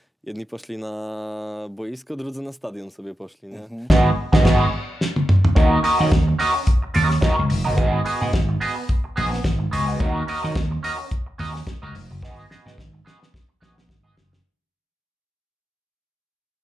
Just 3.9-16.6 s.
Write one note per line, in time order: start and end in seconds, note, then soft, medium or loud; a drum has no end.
3.90 4.09 G#1 loud
3.90 4.10 B3 loud
3.90 4.10 F#4 loud
3.90 4.09 G#4 medium
3.90 4.09 D#5 medium
3.90 kick loud
3.90 snare loud
4.32 4.43 G#1 loud
4.32 4.43 B3 loud
4.32 4.43 F#4 loud
4.32 4.44 G#4 loud
4.32 4.44 D#5 loud
4.32 kick loud
4.32 snare loud
4.44 4.65 G#1 loud
4.44 4.64 B3 loud
4.44 4.64 F#4 loud
4.44 4.65 G#4 loud
4.44 4.65 D#5 loud
4.44 kick loud
4.44 snare loud
4.44 crash medium
5.01 snare medium
5.16 high tom medium
5.29 mid tom loud
5.45 floor tom loud
5.55 5.78 D#2 loud
5.55 5.78 C#4 medium
5.55 5.78 F#4 medium
5.55 5.78 A#4 medium
5.55 5.79 D#5 medium
5.55 kick loud
5.55 closed hi-hat medium
5.83 6.00 C#4 medium
5.83 5.99 F#4 medium
5.83 5.98 A#4 medium
5.83 5.98 D#5 medium
5.83 open hi-hat medium
5.99 6.09 D#3 loud
5.99 6.10 C#4 medium
5.99 6.10 F#4 medium
5.99 6.11 A#4 medium
5.99 6.11 D#5 medium
6.11 6.33 D#2 loud
6.11 muted clean electric guitar stroke soft
6.11 kick loud
6.11 snare loud
6.11 closed hi-hat medium
6.27 muted clean electric guitar stroke soft
6.38 6.61 C#4 medium
6.38 6.55 F#4 medium
6.38 6.54 A#4 medium
6.38 6.53 D#5 medium
6.38 open hi-hat medium
6.54 muted clean electric guitar stroke soft
6.67 kick loud
6.67 closed hi-hat medium
6.82 muted clean electric guitar stroke soft
6.94 7.17 D#2 medium
6.94 7.17 C#4 medium
6.94 7.10 F#4 medium
6.94 7.09 A#4 medium
6.94 7.08 D#5 medium
6.94 open hi-hat medium
7.10 muted clean electric guitar stroke soft
7.10 snare soft
7.21 7.44 C#4 medium
7.21 7.37 F#4 loud
7.21 7.36 A#4 loud
7.21 7.35 D#5 loud
7.21 kick loud
7.21 snare loud
7.21 closed hi-hat medium
7.37 7.48 C#2 medium
7.37 muted clean electric guitar stroke medium
7.49 7.63 F1 medium
7.49 muted clean electric guitar stroke soft
7.49 open hi-hat medium
7.64 7.76 F#1 medium
7.64 7.76 C#4 medium
7.64 7.76 F#4 medium
7.64 7.77 A#4 medium
7.64 7.77 D#5 medium
7.76 7.99 G#1 loud
7.76 7.99 B3 medium
7.76 8.00 F#4 loud
7.76 8.00 G#4 loud
7.76 8.00 D#5 loud
7.76 kick loud
7.76 closed hi-hat medium
8.05 8.21 B3 medium
8.05 8.21 F#4 medium
8.05 8.20 G#4 medium
8.05 8.19 D#5 medium
8.05 open hi-hat medium
8.20 8.31 G#2 loud
8.20 8.32 B3 medium
8.20 8.33 F#4 medium
8.20 8.32 G#4 medium
8.20 8.33 D#5 medium
8.33 8.55 G#1 loud
8.33 muted clean electric guitar stroke soft
8.33 kick loud
8.33 snare loud
8.33 closed hi-hat medium
8.49 muted clean electric guitar stroke soft
8.60 8.83 B3 medium
8.60 8.76 F#4 medium
8.60 8.76 G#4 loud
8.60 8.75 D#5 medium
8.60 open hi-hat medium
8.76 muted clean electric guitar stroke soft
8.89 kick loud
8.89 closed hi-hat medium
9.04 muted clean electric guitar stroke soft
9.16 9.39 A#1 loud
9.16 9.39 B3 medium
9.16 9.31 F#4 medium
9.16 9.30 G#4 loud
9.16 9.30 D#5 medium
9.16 open hi-hat medium
9.31 muted clean electric guitar stroke medium
9.31 snare soft
9.43 9.66 G#1 medium
9.43 muted clean electric guitar stroke soft
9.43 kick loud
9.43 snare loud
9.43 closed hi-hat medium
9.59 muted clean electric guitar stroke medium
9.71 9.94 C#2 medium
9.71 9.87 B3 medium
9.71 9.87 F#4 medium
9.71 9.86 G#4 medium
9.71 9.85 D#5 medium
9.71 open hi-hat medium
9.86 9.99 B3 medium
9.86 9.99 F#4 medium
9.86 10.00 G#4 medium
9.86 10.00 D#5 medium
10.00 10.22 D#2 loud
10.00 10.22 C#4 medium
10.00 10.22 F#4 medium
10.00 10.23 A#4 medium
10.00 10.23 D#5 medium
10.00 kick loud
10.00 closed hi-hat medium
10.27 10.43 C#4 medium
10.27 10.43 F#4 medium
10.27 10.42 A#4 medium
10.27 10.41 D#5 medium
10.27 open hi-hat medium
10.43 10.53 D#3 medium
10.43 10.54 C#4 medium
10.43 10.55 F#4 medium
10.43 10.55 A#4 medium
10.43 10.55 D#5 medium
10.55 10.77 D#2 loud
10.55 muted clean electric guitar stroke soft
10.55 kick loud
10.55 snare loud
10.55 closed hi-hat medium
10.71 muted clean electric guitar stroke soft
10.83 11.05 C#4 medium
10.83 10.99 F#4 medium
10.83 10.98 A#4 medium
10.83 10.97 D#5 medium
10.83 open hi-hat medium
10.98 muted clean electric guitar stroke soft
11.11 kick loud
11.11 closed hi-hat medium
11.26 muted clean electric guitar stroke soft
11.38 11.61 D#2 loud
11.38 11.61 C#4 medium
11.38 11.54 F#4 medium
11.38 11.54 A#4 medium
11.38 11.53 D#5 loud
11.38 open hi-hat medium
11.54 muted clean electric guitar stroke soft
11.54 snare soft
11.66 muted clean electric guitar stroke soft
11.66 kick loud
11.66 snare loud
11.66 closed hi-hat medium
11.82 11.92 C#2 loud
11.82 11.94 C#4 medium
11.82 11.95 F#4 medium
11.82 11.95 A#4 medium
11.82 11.96 D#5 medium
11.95 12.07 F1 loud
11.95 muted clean electric guitar stroke soft
11.95 open hi-hat medium
12.11 12.20 F#1 medium
12.11 muted clean electric guitar stroke medium
12.23 12.45 B3 medium
12.23 12.45 F#4 medium
12.23 12.45 G#4 medium
12.23 12.46 D#5 medium
12.23 kick loud
12.23 snare medium
12.50 12.66 B3 medium
12.50 12.66 F#4 medium
12.50 12.65 G#4 medium
12.50 12.64 D#5 medium
12.50 snare medium
12.66 12.75 G#2 loud
12.66 12.77 B3 medium
12.66 12.77 F#4 soft
12.66 12.78 G#4 medium
12.66 12.78 D#5 medium
12.66 snare medium
12.78 13.00 G#1 loud
12.78 muted clean electric guitar stroke soft
12.78 kick loud
12.78 snare medium
12.93 muted clean electric guitar stroke soft
13.05 13.27 B3 medium
13.05 13.21 F#4 medium
13.05 13.20 G#4 loud
13.05 13.19 D#5 medium
13.05 snare medium
13.20 muted clean electric guitar stroke soft
13.20 snare medium
13.34 kick loud
13.34 snare medium
13.49 muted clean electric guitar stroke soft
13.60 13.91 A#1 loud
13.60 13.83 B3 medium
13.60 13.76 F#4 medium
13.60 13.75 G#4 medium
13.60 13.75 D#5 medium
13.60 snare medium
13.76 muted clean electric guitar stroke soft
13.76 snare medium
13.88 14.11 G#1 medium
13.88 muted clean electric guitar stroke soft
13.88 kick loud
13.88 snare loud
14.03 14.15 B3 medium
14.03 14.15 F#4 medium
14.03 14.16 G#4 medium
14.03 14.16 D#5 medium
14.16 14.38 F#1 medium
14.16 muted clean electric guitar stroke soft
14.16 snare loud
14.32 muted clean electric guitar stroke soft
14.32 snare medium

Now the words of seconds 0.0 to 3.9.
jedni poszli na boisko, drudzy na stadion sobie poszli, nie?